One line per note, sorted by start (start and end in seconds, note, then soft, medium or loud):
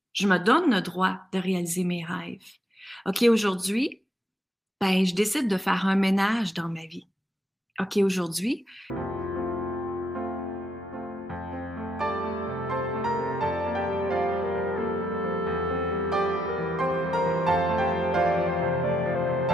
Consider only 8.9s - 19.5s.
8.90 9.01 C2 soft
8.90 9.01 A#3 soft
8.90 9.01 C4 soft
8.90 9.00 G4 soft
8.96 9.36 F2 soft
8.96 10.55 F4 medium
9.35 10.12 A3 soft
9.35 10.12 C4 soft
9.35 10.12 F4 soft
10.15 10.88 A3 soft
10.15 10.89 C4 soft
10.15 10.88 F4 soft
10.92 11.26 A3 soft
10.92 11.27 C4 soft
10.92 11.27 F4 soft
11.30 13.37 F2 soft
11.52 11.91 C4 soft
11.77 12.15 A3 soft
11.99 12.24 G3 soft
11.99 13.37 A4 medium
11.99 12.66 D5 medium
11.99 12.66 A5 medium
11.99 12.70 D6 medium
12.24 12.61 A3 soft
12.47 12.85 C3 soft
12.70 13.08 C4 soft
12.70 13.04 C5 soft
12.70 13.04 A5 soft
12.70 13.05 C6 medium
12.95 13.32 A3 soft
13.04 13.39 A#4 medium
13.04 13.41 A#5 medium
13.18 13.42 C3 soft
13.41 15.42 F2 medium
13.41 13.74 A4 medium
13.41 14.11 D5 medium
13.41 13.76 A5 medium
13.66 14.02 A#3 soft
13.75 14.08 G4 medium
13.75 14.10 G5 medium
13.89 14.25 G3 soft
14.09 14.34 F3 soft
14.09 15.42 F4 soft
14.09 14.45 C5 medium
14.09 15.42 D5 medium
14.09 15.46 F5 medium
14.33 14.69 G3 soft
14.43 14.79 A#4 medium
14.55 14.92 F3 soft
14.78 15.14 A#3 soft
14.78 16.16 A4 medium
15.01 15.37 G3 soft
15.24 15.46 F3 soft
15.46 17.45 E2 medium
15.70 16.05 C4 soft
15.91 16.27 G3 soft
16.12 16.35 F3 soft
16.12 16.47 G4 medium
16.12 16.76 D5 medium
16.12 16.77 G5 medium
16.12 16.80 D6 medium
16.36 16.72 G3 soft
16.48 16.81 A#4 medium
16.58 16.95 E3 soft
16.79 17.17 C4 soft
16.79 18.15 C5 medium
16.79 17.12 C5 medium
16.79 17.12 G5 medium
16.79 17.14 C6 medium
17.04 17.40 G3 soft
17.13 17.46 A#4 medium
17.13 17.48 A#5 medium
17.26 17.49 E3 medium
17.47 19.47 F2 medium
17.47 17.80 A4 medium
17.47 17.80 F5 medium
17.47 17.81 A5 medium
17.69 18.06 A3 medium
17.78 18.12 G4 medium
17.78 18.14 G5 medium
17.92 18.29 F3 soft
18.13 18.38 E3 soft
18.13 19.47 F4 medium
18.13 19.47 C5 medium
18.13 18.50 D5 medium
18.13 19.49 F5 medium
18.37 18.74 F3 medium
18.49 18.83 C5 medium
18.61 18.97 C3 medium
18.84 19.20 A3 soft
18.84 19.17 D5 medium
19.06 19.42 F3 medium
19.15 19.49 C5 medium
19.28 19.52 C3 soft
19.49 19.53 F2 medium
19.49 19.53 A4 medium
19.49 19.53 D5 medium
19.49 19.53 F5 medium
19.49 19.53 A5 medium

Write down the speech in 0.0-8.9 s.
je me donne le droit de réaliser mes rêves. OK, aujourd'hui, ben, je décide de faire un ménage dans ma vie. OK, aujourd'hui,